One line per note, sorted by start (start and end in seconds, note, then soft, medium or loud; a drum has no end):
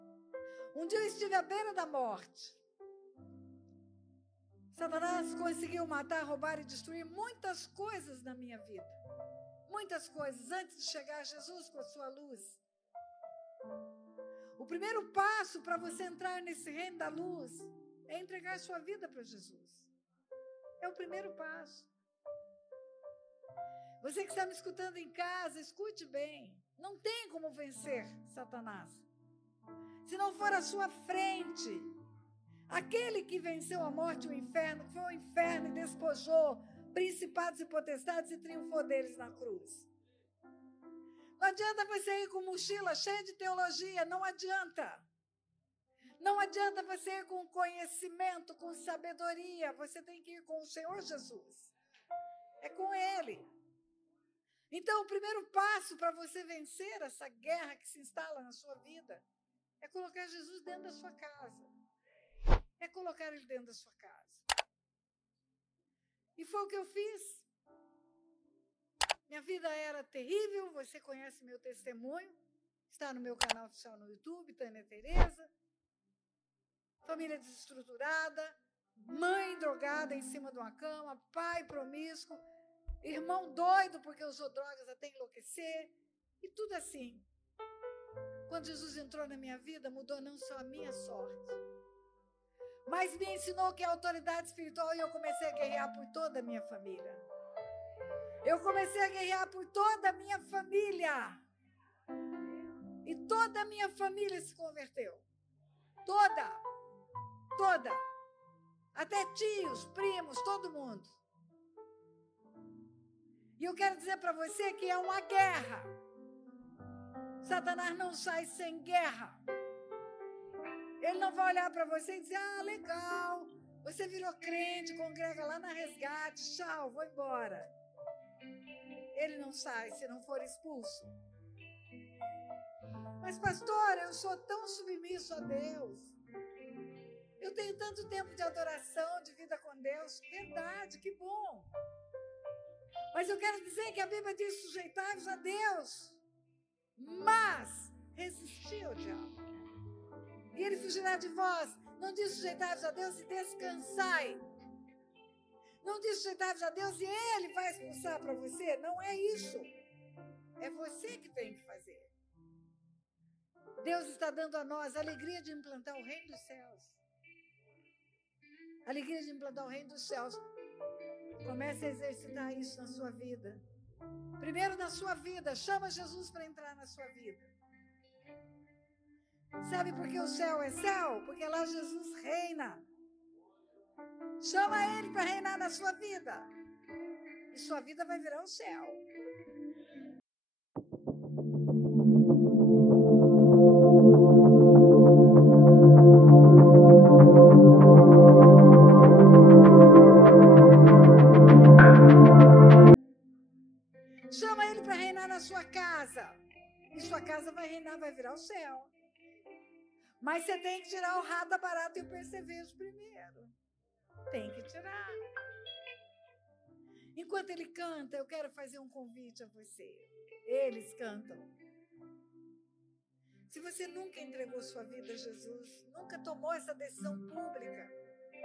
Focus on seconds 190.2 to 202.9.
190.76 202.94 D3 medium
190.76 195.63 A3 medium
190.76 198.07 F4 medium
190.76 202.94 C5 medium
190.76 cabasa soft
190.93 cabasa soft
191.07 cabasa medium
191.23 cabasa soft
191.38 cabasa soft
191.54 cabasa soft
191.68 cabasa medium
191.84 cabasa soft
191.99 cabasa soft
192.15 cabasa soft
192.30 cabasa medium
192.46 cabasa soft
192.60 cabasa soft
192.91 cabasa medium
193.07 cabasa soft
193.22 cabasa soft
193.38 cabasa soft
193.52 cabasa medium
193.68 cabasa soft
193.83 cabasa soft
193.98 cabasa soft
194.14 cabasa medium
194.29 cabasa soft
194.45 cabasa soft
194.60 cabasa soft
194.75 cabasa medium
194.91 cabasa soft
195.06 cabasa soft
195.36 cabasa medium
195.52 cabasa soft
195.67 200.53 G3 medium
195.67 cabasa soft
195.83 cabasa soft
195.97 cabasa medium
196.13 cabasa soft
196.28 cabasa soft
196.44 cabasa soft
196.58 cabasa medium
196.74 cabasa soft
196.89 cabasa soft
197.05 cabasa soft
197.19 cabasa medium
197.36 cabasa soft
197.51 cabasa soft
197.81 cabasa medium
197.97 cabasa soft
198.12 200.54 E4 medium
198.12 cabasa soft
198.28 cabasa soft
198.42 cabasa medium
198.58 cabasa soft
198.73 cabasa soft
198.89 cabasa soft
199.03 cabasa medium
199.19 cabasa soft
199.34 cabasa soft
199.50 cabasa soft
199.65 cabasa medium
199.81 cabasa soft
199.95 cabasa soft
200.26 cabasa medium
200.42 cabasa soft
200.57 202.94 A3 medium
200.57 202.94 F4 medium
200.57 cabasa soft
200.72 cabasa soft
200.87 cabasa medium
201.04 cabasa soft
201.19 cabasa soft
201.34 cabasa soft
201.49 cabasa medium
201.64 cabasa soft
201.79 finger snap medium
201.79 cabasa soft
201.95 cabasa soft
202.09 cabasa medium
202.25 cabasa soft
202.40 cabasa soft
202.71 cabasa medium
202.87 cabasa soft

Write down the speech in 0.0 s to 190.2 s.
Um dia eu estive à beira da morte. Satanás conseguiu matar, roubar e destruir muitas coisas na minha vida. Muitas coisas antes de chegar Jesus com a sua luz. O primeiro passo para você entrar nesse reino da luz é entregar sua vida para Jesus. É o primeiro passo. Você que está me escutando em casa, escute bem. Não tem como vencer Satanás. Se não for à sua frente, aquele que venceu a morte e o inferno, que foi o inferno e despojou principados e potestades e triunfou deles na cruz. Não adianta você ir com mochila cheia de teologia, não adianta. Não adianta você ir com conhecimento, com sabedoria, você tem que ir com o Senhor Jesus. É com Ele. Então, o primeiro passo para você vencer essa guerra que se instala na sua vida é colocar Jesus dentro da sua casa. É colocar ele dentro da sua casa. E foi o que eu fiz. Minha vida era terrível, você conhece meu testemunho. Está no meu canal oficial no YouTube, Tânia Tereza. Família desestruturada, mãe drogada em cima de uma cama, pai promíscuo, irmão doido porque usou drogas até enlouquecer, e tudo assim. Quando Jesus entrou na minha vida, mudou não só a minha sorte, mas me ensinou que é autoridade espiritual e eu comecei a guerrear por toda a minha família. Eu comecei a guerrear por toda a minha família. E toda a minha família se converteu. Toda. Toda. Até tios, primos, todo mundo. E eu quero dizer para você que é uma guerra. Satanás não sai sem guerra. Ele não vai olhar para você e dizer: ah, legal, você virou crente, congrega lá na resgate, tchau, vou embora. Ele não sai se não for expulso. Mas, pastor, eu sou tão submisso a Deus. Eu tenho tanto tempo de adoração, de vida com Deus. Verdade, que bom. Mas eu quero dizer que a Bíblia diz: sujeitai-vos a Deus, mas resisti ao diabo. E ele fugirá de vós. Não diz sujeitai-vos a Deus e descansai. Não diz sujeitai-vos a Deus e ele vai expulsar para você. Não é isso. É você que tem que fazer. Deus está dando a nós a alegria de implantar o reino dos céus. A alegria de implantar o reino dos céus. Comece a exercitar isso na sua vida. Primeiro na sua vida, chama Jesus para entrar na sua vida. Sabe por que o céu é céu? Porque lá Jesus reina. Chama ele para reinar na sua vida. E sua vida vai virar o céu.